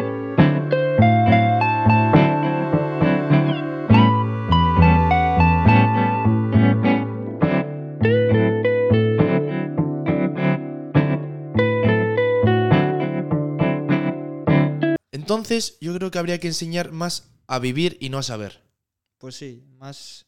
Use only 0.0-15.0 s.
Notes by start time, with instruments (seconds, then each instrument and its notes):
Already playing: cello A2, horn section C#4 G4 C#5, tonewheel organ C#4 G4 A4 B4
0.37 clean electric guitar D3 F#3 C4 E4, cello D3, tonewheel organ D#4 F4 G4 C#5, horn section E4 F#4 C5
0.67 tonewheel organ D4 E4 F#4 C5
0.72 electric slide guitar C5
0.98 cello A2
1.02 electric slide guitar F5
1.26 cello A2, clean electric guitar F#3 C4 E4
1.32 electric slide guitar F5
1.61 electric slide guitar A5
1.86 cello A2, electric slide guitar A5
2.14 cello D3, clean electric guitar D3 F#3 C4 E4
2.43 clean electric guitar F#3 C4 E4
2.73 cello D3
3.01 cello D3, clean electric guitar F#3 C4 E4
3.30 clean electric guitar D3 F#3 C4 E4
3.88 clean electric guitar A2 G3 B3 C#4, cello A2, tonewheel organ C#4 G4 A4 B4, horn section C#4 G4 B4
3.94 electric slide guitar B5
4.48 cello E2
4.52 electric slide guitar B5
4.76 cello E2, clean electric guitar G3 B3 C#4
4.82 electric slide guitar A5
5.11 electric slide guitar F#5
5.37 cello E2, electric slide guitar A5
5.65 clean electric guitar A2 G3 B3 C#4, cello A2, electric slide guitar A5
5.94 clean electric guitar G3 B3 C#4
6.25 cello A2
6.53 cello A2, clean electric guitar G3 B3 C#4
6.82 clean electric guitar A2 G3 B3 C#4
7.12 tonewheel organ G3 A3
7.18 tonewheel organ B3 C4
7.23 tonewheel organ D4 E4
7.28 tonewheel organ F4 G4
7.35 tonewheel organ A4 B4
7.40 clean electric guitar D3 F#3 C4 E4, cello D3, tonewheel organ C4 D4 E4 F#4 C5
8.01 cello A2
8.05 electric slide guitar B4
8.29 cello A2, clean electric guitar F#3 C4 E4
8.34 electric slide guitar A4
8.65 electric slide guitar B4
8.90 cello A2, electric slide guitar A4
9.18 clean electric guitar D3 F#3 C4 E4, cello D3
9.47 clean electric guitar F#3 C4 E4
9.78 cello D3
10.06 cello D3, clean electric guitar F#3 C4 E4
10.36 clean electric guitar D3 F#3 C4 E4
10.95 clean electric guitar D3 F#3 C4 E4, cello D3, tonewheel organ D#4 F4 G4 C#5
11.23 tonewheel organ D4 E4 F#4 C5
11.55 cello A2, electric slide guitar B4
11.83 cello A2, clean electric guitar F#3 C4 E4
11.89 electric slide guitar A4
12.17 electric slide guitar B4
12.43 cello A2
12.47 electric slide guitar F#4
12.71 clean electric guitar D3 F#3 C4 E4, cello D3
13.00 clean electric guitar F#3 C4 E4
13.31 cello D3
13.59 cello D3, clean electric guitar F#3 C4 E4
13.89 clean electric guitar D3 F#3 C4 E4
14.47 cello D3, clean electric guitar D3 F#3 C4 E4, tonewheel organ C4 D4 E4 F#4
14.83 electric slide guitar E4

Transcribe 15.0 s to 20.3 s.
Entonces, yo creo que habría que enseñar más a vivir y no a saber. Pues sí, más...